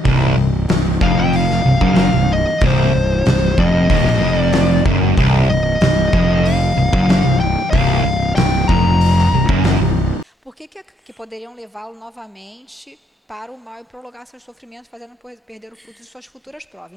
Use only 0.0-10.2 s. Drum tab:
HH |o---o---o---o---|o---o---o---o---|o---o---o---o---|o---o---o---o---|
SD |----o----o--o---|----o----o--o---|----o-------o---|----o----o--o---|
BD |o-----o----o----|o-----o-o-----o-|o-----o----o----|o-----o----o----|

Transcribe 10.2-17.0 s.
Por que, que, que poderiam levá-lo novamente para o mal e prolongar seus sofrimentos, fazendo perder o fruto de suas futuras provas?